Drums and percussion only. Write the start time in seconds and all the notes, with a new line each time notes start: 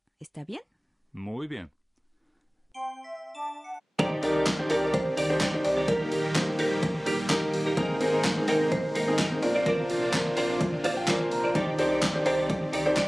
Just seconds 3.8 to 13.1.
3.99 kick, closed hi-hat
4.23 open hi-hat
4.46 kick, snare, clap, closed hi-hat
4.70 open hi-hat
4.94 kick, closed hi-hat
5.17 open hi-hat
5.41 kick, snare, clap, closed hi-hat
5.65 open hi-hat
5.88 kick, closed hi-hat
6.12 open hi-hat
6.35 kick, snare, clap, closed hi-hat
6.59 open hi-hat
6.83 kick, closed hi-hat
7.06 open hi-hat
7.30 kick, snare, clap, closed hi-hat
7.54 open hi-hat
7.77 kick, closed hi-hat
8.01 open hi-hat
8.24 kick, snare, clap, closed hi-hat
8.48 open hi-hat
8.72 kick, closed hi-hat
8.95 open hi-hat
9.19 kick, snare, clap, closed hi-hat
9.43 open hi-hat
9.66 kick, closed hi-hat
9.90 open hi-hat
10.13 kick, snare, clap, closed hi-hat
10.37 open hi-hat
10.61 kick, closed hi-hat
10.84 open hi-hat
11.08 kick, snare, clap, closed hi-hat
11.31 open hi-hat
11.55 kick, closed hi-hat
11.79 open hi-hat
12.02 kick, snare, clap, closed hi-hat
12.26 open hi-hat
12.50 kick, closed hi-hat
12.73 open hi-hat
12.97 kick, snare, clap, closed hi-hat